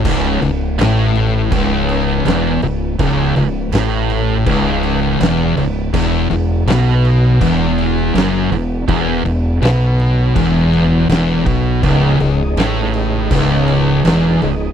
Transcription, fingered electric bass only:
X:1
M:4/4
L:1/8
Q:1/4=81
K:C#m
V:1 name="Fingered electric bass" clef=bass
C,,, C,,, A,,,2 C,,,2 E,,, C,,, | C,,, C,,, A,,,2 C,,,2 E,,, C,,, | E,,, E,,, B,,,2 E,,,2 F,,, E,,, | E,,, E,,, B,,,2 E,,,2 E,,, B,,, |
C,,, C,,, A,,,2 C,,,2 E,,, C,,, |]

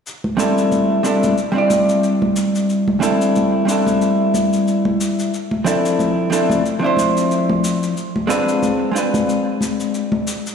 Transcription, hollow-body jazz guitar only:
X:1
M:4/4
L:1/16
Q:"Swing 16ths" 1/4=91
K:C
V:1 name="Hollow-body jazz guitar"
z2 [G,CDEA]4 [G,CDEA]2 z [G,CDEd]6- [G,CDEd]- | [G,CDEd]2 [G,CDEA]4 [G,CDEA]8- [G,CDEA]2 | z2 [F,CDEA]4 [F,CDEA]2 z [F,CDEc]6- [F,CDEc] | z2 [^G,CD^EB]4 [G,CDEB]8- [G,CDEB]2 |]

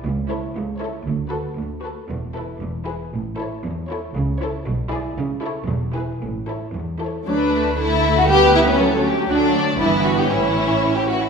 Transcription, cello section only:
X:1
M:2/4
L:1/8
Q:1/4=117
K:A
V:1 name="Cello section" clef=bass
C,,2 C,,2 | D,,2 D,,2 | E,,2 E,,2 | A,,2 E,,2 |
C,2 B,,2 | C,2 E,,2 | A,,2 E,,2 | [K:D] D,,4- |
D,,4 | D,,2 G,,2 | A,,3 z |]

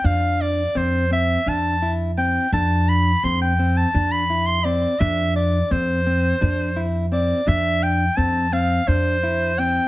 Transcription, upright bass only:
X:1
M:7/8
L:1/8
Q:1/4=85
K:Flyd
V:1 name="Upright bass" clef=bass
F,,2 F,,2 F,,3 | F,,2 F,,2 F,,3 | F,,2 F,,2 F,,3 | F,,2 F,,2 F,,3 |]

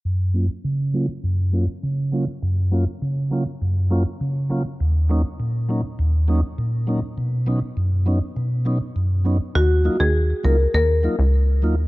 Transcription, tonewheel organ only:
X:1
M:4/4
L:1/8
Q:1/4=101
K:F#
V:1 name="Tonewheel organ"
z [F,A,CE] z [F,A,CE] z [F,A,CE] z [F,A,CE] | z [F,A,CE] z [F,A,CE] z [F,A,CE] z [F,A,CE] | z [F,A,CD] z [F,A,CD] z [F,A,CD] z [F,A,CD] | z [F,B,CD] z [F,B,CD] z [F,B,CD] z [F,B,CD] |
z [F,A,DE] z [F,A,DE] z [F,A,DE] z [F,A,DE] |]
V:2 name="Tonewheel organ" clef=bass
F,,2 C,2 F,,2 C,2 | F,,2 C,2 F,,2 C,2 | D,,2 A,,2 D,,2 A,,2 | B,,2 F,,2 B,,2 F,,2 |
z8 |]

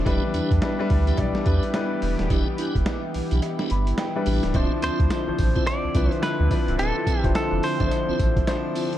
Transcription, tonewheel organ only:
X:1
M:4/4
L:1/16
Q:"Swing 16ths" 1/4=107
K:Ephr
V:1 name="Tonewheel organ"
[DEG] z [DEG] z4 [DEG] z2 [DEG] z4 z | [DEG] z [DEG] z4 [DEG] z [DEG] z4 [DEG] z | [CEF] z [CEF] z4 [CEF] z2 [CEF] z4 z | [CEF] z [CEF] z4 [CEF] z [CEF] z4 [CEF] z |]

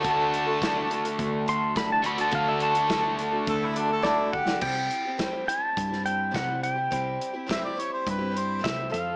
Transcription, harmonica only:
X:1
M:4/4
L:1/16
Q:1/4=105
K:Clyd
V:1 name="Harmonica"
a8 z8 | z8 A E D A E2 G2 | z16 | z4 e d ^c =c B2 c2 z4 |]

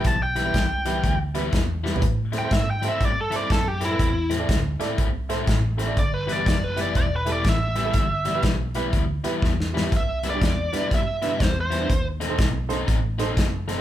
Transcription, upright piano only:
X:1
M:4/4
L:1/16
Q:"Swing" 1/4=122
K:Em
V:1 name="Upright piano"
z2 [GB] [EGB] z2 [EGB] z3 [EGB] z3 [GB] [EGB] | z2 [Ac] [EAc] z2 [EAc] z3 [EAc] z3 [Ac] [EAB] | z2 [Ac] [EAd] z2 [EAd] z3 [EAc] z3 [Ac] [EAd] | z2 [GB] [EGB] z2 [EGB] z3 [EGA] z3 [GB] [EGA] |
z2 [Gd] [EGB] z2 [EGB] z3 [EGB] z3 [GB] [EGB] | z2 [EB] [DEG] z2 [DEB] z3 [DEB] z3 [EB] [DEB] | z2 [Ac] [^DAc] z2 [DAc] z3 [DAc] z3 [Ac] z |]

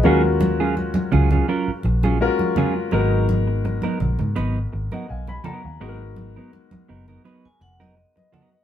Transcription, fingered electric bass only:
X:1
M:4/4
L:1/16
Q:"Swing 16ths" 1/4=83
K:G#dor
V:1 name="Fingered electric bass" clef=bass
D,,6 C,,2 z2 A,,,3 z3 | G,,,4- G,,, z A,,, G,, G,,,2 G,,, z B,,,2 z D,, | G,,,4 z2 F,,,2 z2 E,,,3 z3 |]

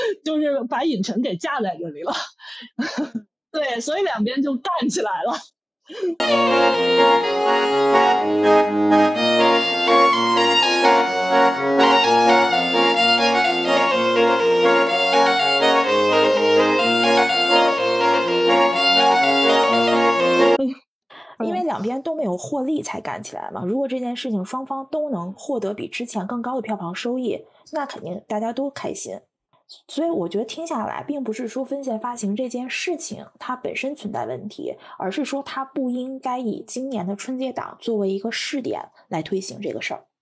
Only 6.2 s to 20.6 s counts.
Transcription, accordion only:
X:1
M:2/4
L:1/8
Q:"Swing 16ths" 1/4=125
K:Bbm
V:1 name="Accordion"
z [B,DFB] z [B,DFB] | z [B,DGB] z [B,DGB] | z [A,CEA] z [A,CEA] | z [B,DFB] z [B,DFB] |
z [B,DFB] z [B,DFB] | z [B,DGB] z [B,DGB] | z [B,DFB] z [B,DFB] | z [B,DFB] z [B,DFB] |
z [B,DFB] z [B,DFB] | z [B,DGB] z [B,DGB] | z [A,CEA] z [A,CEA] | z [B,DFB] z [B,DFB] |
z [B,DFB] z [B,DFB] | z [B,DGB] z [B,DGB] | z [B,DFB] z [B,DFB] |]
V:2 name="Accordion" clef=bass
B,,2 F,,2 | G,,2 D,2 | A,,2 A,,2 | B,,2 F,,2 |
B,,2 F,,2 | G,,2 D,2 | B,,2 F,,2 | B,,2 F,,2 |
B,,2 F,,2 | G,,2 D,2 | A,,2 A,,2 | B,,2 F,,2 |
B,,2 F,,2 | G,,2 D,2 | B,,2 F,,2 |]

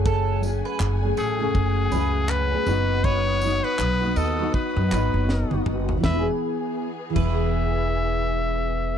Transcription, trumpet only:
X:1
M:4/4
L:1/16
Q:"Swing 16ths" 1/4=80
K:E
V:1 name="Trumpet"
z6 G6 B4 | c3 B3 A2 B6 z2 | e z4 z e8- e2 |]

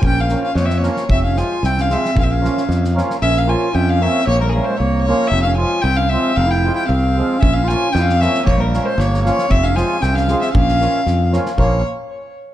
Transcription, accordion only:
X:1
M:2/4
L:1/8
Q:1/4=114
K:none
V:1 name="Accordion"
z [F,_B,_DF] z [F,B,DF] | z [F,_A,CF] z [F,A,CF] | z [F,_B,_DF] z [F,B,DF] | z [F,_B,_DF] z [F,B,DF] |
z [F,_B,_DF] z [F,B,DF] | z [F,_A,CF] z [F,A,CF] | z [F,_A,CF] z [F,A,CF] | z [F,_B,_DF] z [F,B,DF] |
z [F,_B,_DF] z [F,B,DF] | z [F,_A,CF] z [F,A,CF] | z [F,_B,_DF] z [F,B,DF] | [F,_B,_DF] z3 |]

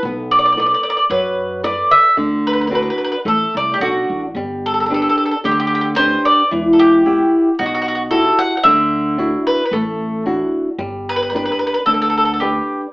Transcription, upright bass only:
X:1
M:4/4
L:1/8
Q:"Swing" 1/4=111
K:G
V:1 name="Upright bass" clef=bass
B,,,4 F,,4 | D,,4 A,,, C,, B,,, A,,, | G,,,4 D,,4 | E,,,4 B,,,4 |
D,,4 A,,,4 | G,,,4 D,,4 |]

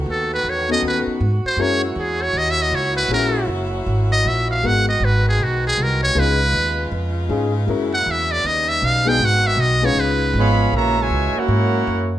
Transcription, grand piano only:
X:1
M:4/4
L:1/8
Q:"Swing" 1/4=157
K:F#mix
V:1 name="Grand piano"
z3 [B,CDF=A]3 z2 | [G,CEFA] z6 z | [G,CEFA] z6 z | [G,B,DFA] z6 z |
[G,CD^EB] z4 z [G,CDEG] z | [G,CEFA] z6 [G,B,DFG] | z3 [G,CD^EB]3 z2 | [K:F#] z8 |]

